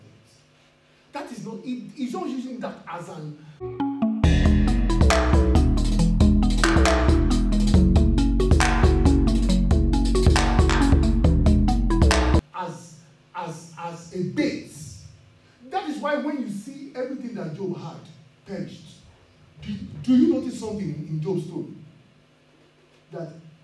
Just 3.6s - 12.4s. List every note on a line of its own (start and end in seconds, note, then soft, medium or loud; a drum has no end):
3.60 3.80 A3 medium
3.60 3.79 C#4 medium
3.60 4.24 F#4 medium
3.60 4.24 F#5 loud
3.80 4.24 C#4 medium
4.02 4.24 A3 medium
4.24 4.45 E1 loud
4.24 5.33 E3 medium
4.24 kick loud
4.24 crash loud
4.45 4.69 E1 loud
4.45 5.55 G#3 medium
4.45 kick medium
4.45 closed hi-hat medium
4.67 4.86 F#1 loud
4.67 5.54 B3 medium
4.67 closed hi-hat medium
4.84 5.00 E1 loud
4.89 5.32 E4 medium
4.89 closed hi-hat soft
5.01 5.32 B1 loud
5.01 kick loud
5.01 closed hi-hat medium
5.11 6.21 E5 loud
5.11 clap loud
5.11 closed hi-hat medium
5.33 5.54 B1 loud
5.33 6.43 E4 medium
5.33 kick loud
5.33 closed hi-hat medium
5.55 6.18 E1 loud
5.55 6.41 B3 medium
5.55 kick loud
5.55 closed hi-hat medium
5.77 6.20 G#3 medium
5.77 closed hi-hat medium
5.84 closed hi-hat medium
5.91 closed hi-hat medium
5.99 7.09 E3 loud
5.99 closed hi-hat medium
6.20 6.74 E1 loud
6.20 7.30 G#3 medium
6.20 kick medium
6.20 closed hi-hat medium
6.43 7.29 B3 medium
6.43 closed hi-hat soft
6.50 closed hi-hat medium
6.57 closed hi-hat medium
6.64 7.07 E4 medium
6.64 clap loud
6.64 closed hi-hat medium
6.76 7.07 B1 loud
6.76 kick loud
6.76 closed hi-hat medium
6.86 7.74 E5 loud
6.86 clap loud
6.86 closed hi-hat medium
7.08 7.71 E1 loud
7.08 7.74 E4 medium
7.08 kick medium
7.08 closed hi-hat medium
7.30 7.74 B3 medium
7.30 closed hi-hat medium
7.52 7.74 G#3 medium
7.52 closed hi-hat medium
7.59 closed hi-hat medium
7.67 closed hi-hat medium
7.74 7.95 F#1 loud
7.74 8.84 F#3 medium
7.74 kick loud
7.74 closed hi-hat medium
7.95 8.49 F#1 loud
7.95 9.06 A3 medium
7.95 kick medium
7.95 closed hi-hat medium
8.18 9.04 C#4 medium
8.18 closed hi-hat medium
8.40 8.82 F#4 medium
8.40 closed hi-hat soft
8.51 8.82 F#1 loud
8.51 kick loud
8.51 closed hi-hat medium
8.61 9.71 F#5 loud
8.61 clap loud
8.61 closed hi-hat medium
8.83 9.05 F#1 loud
8.83 9.93 F#4 medium
8.83 kick loud
8.83 closed hi-hat medium
9.05 9.68 F#1 loud
9.05 9.92 C#4 medium
9.05 kick medium
9.05 closed hi-hat medium
9.27 9.70 A3 medium
9.27 closed hi-hat medium
9.35 closed hi-hat medium
9.42 closed hi-hat medium
9.49 10.59 F#3 medium
9.49 closed hi-hat medium
9.70 10.24 F#1 loud
9.70 10.81 A3 medium
9.70 kick loud
9.70 closed hi-hat medium
9.93 10.79 C#4 medium
9.93 closed hi-hat medium
10.05 closed hi-hat medium
10.15 10.58 F#4 medium
10.15 closed hi-hat medium
10.22 closed hi-hat medium
10.26 10.57 F#1 loud
10.26 kick loud
10.26 closed hi-hat medium
10.37 11.24 F#5 loud
10.37 clap loud
10.37 closed hi-hat medium
10.59 10.91 F#1 loud
10.59 11.25 F#4 medium
10.59 kick loud
10.59 closed hi-hat medium
10.71 clap medium
10.81 11.24 C#4 medium
10.81 closed hi-hat medium
10.92 11.23 F#1 loud
10.92 kick loud
11.03 11.25 A3 medium
11.03 closed hi-hat medium
11.24 11.45 E1 loud
11.24 12.34 E3 medium
11.24 kick loud
11.24 closed hi-hat medium
11.46 11.70 E1 loud
11.46 12.39 G#3 medium
11.46 kick medium
11.46 closed hi-hat medium
11.68 11.86 F#1 loud
11.68 12.39 B3 medium
11.68 closed hi-hat medium
11.85 12.01 E1 loud
11.90 12.33 E4 medium
11.90 closed hi-hat soft
12.02 12.33 B1 loud
12.02 kick loud
12.02 closed hi-hat medium
12.12 12.39 E5 loud
12.12 clap loud
12.12 closed hi-hat medium
12.34 12.39 B1 loud
12.34 12.39 E4 medium
12.34 kick loud
12.34 closed hi-hat medium